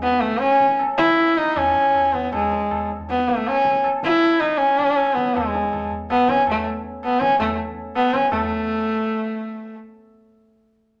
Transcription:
0.03 sarangi B3, tabla te
0.13 tabla te
0.21 sarangi A3, tabla ke
0.32 tabla te
0.38 sarangi C#4, tabla te
0.51 tabla te
0.60 tabla ke
0.70 tabla te
0.79 tabla na
0.98 sarangi E4, tabla ke
1.08 tabla te
1.18 tabla te
1.27 tabla te
1.37 sarangi D#4, tabla ke
1.47 tabla te
1.56 sarangi C#4, tabla na, tabla ge
1.75 tabla ge
1.94 tabla na, tabla ge
2.14 sarangi B3, tabla ge
2.33 sarangi G#3, tabla na, tabla ge
2.52 tabla te
2.71 tabla na, tabla ge
2.90 tabla te
3.00 tabla ge
3.09 sarangi B3, tabla te
3.19 tabla te
3.28 sarangi A3, tabla ke
3.37 tabla te
3.46 sarangi C#4, tabla na
3.65 tabla ke
3.84 tabla na
4.03 sarangi E4, tabla ke
4.12 tabla te
4.22 tabla na
4.40 sarangi D#4, tabla ke
4.58 sarangi C#4, tabla te
4.70 tabla te
4.79 tabla ke
4.89 tabla te
4.98 tabla na
5.15 sarangi B3, tabla ke
5.35 sarangi G#3, tabla na, tabla ge
5.55 tabla te
5.73 tabla na, tabla ge
5.91 tabla ge
6.10 sarangi B3, tabla na
6.29 sarangi C#4, tabla ke
6.47 sarangi A3, tabla na, tabla ge
7.03 sarangi B3, tabla na
7.20 sarangi C#4, tabla ke
7.40 sarangi A3, tabla na, tabla ge
7.95 sarangi B3, tabla na
8.14 sarangi C#4, tabla ke
8.32 sarangi A3, tabla na, tabla ge

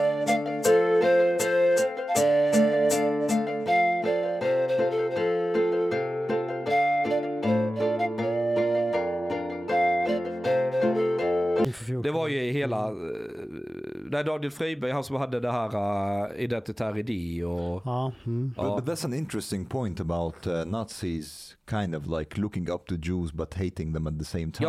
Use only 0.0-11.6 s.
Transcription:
Already playing: nylon-string guitar D3 D4, charango A4 D5 F5, quena D5, pan flute D5
0.26 nylon-string guitar A3, charango A4 D5 F5, quena F5, pan flute F5, shaker
0.46 charango D5 F5
0.64 nylon-string guitar F3, charango A4 C5 F5, pan flute A4, quena A4, shaker
1.01 nylon-string guitar C4, charango A4 C5 F5, pan flute C5, quena C5
1.20 charango C5 F5
1.39 nylon-string guitar F3, charango A4 C5 F5, quena C5, pan flute C5, shaker
1.76 nylon-string guitar C4, charango A4 C5 F5, shaker
1.97 charango C5 F5
2.08 pan flute F5, quena A5
2.15 nylon-string guitar D3, charango A4 D5 F5, quena D5, pan flute D5, shaker
2.52 nylon-string guitar A3, charango A4 D5 F5, shaker
2.72 charango D5 F5
2.91 nylon-string guitar D4, charango A4 D5 F5, shaker
3.29 nylon-string guitar A3, charango A4 D5 F5, shaker
3.47 charango D5 F5
3.66 nylon-string guitar F3, charango A4 C5 F5, pan flute F5
4.02 nylon-string guitar C4 F4 A4, charango A4 C5 F5, pan flute D5
4.23 charango C5 F5
4.41 nylon-string guitar C3, charango A4 C5 F5, pan flute C5
4.68 pan flute C5
4.78 nylon-string guitar C4 F4 A4, charango A4 C5 F5
4.91 pan flute A4
4.98 charango C5 F5
5.11 pan flute C5
5.16 nylon-string guitar F3, charango A4 C5 F5, pan flute A4
5.54 nylon-string guitar C4 F4 A4, charango A4 C5 F5
5.72 charango C5 F5
5.91 nylon-string guitar C3, charango A4 C5 F5
6.29 nylon-string guitar C4 F4 A4, charango A4 C5 F5
6.48 charango C5 F5
6.66 nylon-string guitar D3, charango A4 D5 F5
6.70 pan flute F5
7.04 nylon-string guitar D4 F4 A4, charango A4 D5 F5
7.10 pan flute D5
7.23 charango D5 F5
7.43 nylon-string guitar A2, charango A4 D5 F5
7.47 pan flute C5
7.76 nylon-string guitar D4, pan flute D5
7.80 nylon-string guitar F4 A4, charango A4 D5 F5
7.99 charango D5 F5, pan flute F5
8.18 nylon-string guitar A#2, charango A#4 D5 F5
8.23 pan flute D5
8.56 nylon-string guitar D4 F4 A#4, charango A#4 D5 F5
8.75 charango D5 F5
8.93 nylon-string guitar F2, charango A#4 D5 F5
9.30 nylon-string guitar D4 F4 A#4, charango A#4 D5 F5
9.50 charango D5 F5
9.68 nylon-string guitar F2, charango A4 C5 F5, pan flute F5
10.05 nylon-string guitar A3 C4 F4, charango A4 C5 F5, pan flute D5
10.25 charango C5 F5
10.44 nylon-string guitar C3, charango A4 C5 F5, pan flute C5
10.72 pan flute C5
10.80 nylon-string guitar A3 C4 F4, charango A4 C5 F5
10.94 pan flute A4
10.99 charango C5 F5
11.18 nylon-string guitar F2, charango A4 C5 F5, pan flute A4
11.56 nylon-string guitar A3 C4 F4, charango A4 C5 F5

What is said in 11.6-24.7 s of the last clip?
inför 14. Det var ju hela, eh, nej Daniel Friberg, han som hade det här uh, identitär idé och... Ja, mm. Ja. But, but that's an interesting point about uh, Nazis kind of like looking up to Jews but hating them at the same time.